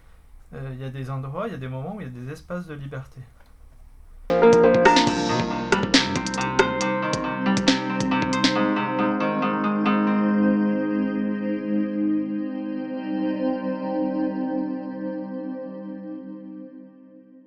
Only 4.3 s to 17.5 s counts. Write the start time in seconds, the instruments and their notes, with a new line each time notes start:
Already playing: 808-style bass A#1, harp A#2 F3 A#3 D4, ambient pad F3 A#3 D4 A#4, synth pluck G#5
4.42 harp A#3, grand piano A#4
4.53 808-style bass A#1, kick, closed hi-hat
4.63 harp A#2, grand piano C5
4.74 808-style bass A#1, kick
4.85 harp D4, synth pluck A#5, cross-stick, open hi-hat
4.96 snare
5.07 808-style bass C2, harp C3, ambient pad G3 C4 D#4 C5, kick, closed hi-hat, crash
5.29 808-style bass C3, harp D#3
5.40 808-style bass C2, kick
5.51 harp C3
5.72 808-style bass C2, harp G3, cross-stick, closed hi-hat
5.83 808-style bass C2, kick
5.94 harp C3, snare, closed hi-hat
6.05 808-style bass G2
6.16 808-style bass C2, harp C4, kick, closed hi-hat
6.27 closed hi-hat
6.34 harp C3, closed hi-hat
6.41 closed hi-hat
6.59 808-style bass D#2, harp C5, cross-stick, closed hi-hat
6.70 808-style bass C2
6.81 harp C3, closed hi-hat
7.02 harp D#3
7.13 kick, closed hi-hat
7.24 harp C3
7.46 harp G3
7.57 kick, closed hi-hat
7.67 harp C3, snare, closed hi-hat
7.89 harp C4
8.00 kick, closed hi-hat
8.11 harp C3
8.22 kick
8.33 harp C5, closed hi-hat
8.44 snare
8.55 harp G#2, ambient pad G#3
8.76 harp C3
8.98 harp G#2
9.20 harp D#3
9.42 harp G#2
9.64 harp G#3
9.85 harp G#2
10.07 harp C4
12.03 ambient pad G3 C4 D#4 C5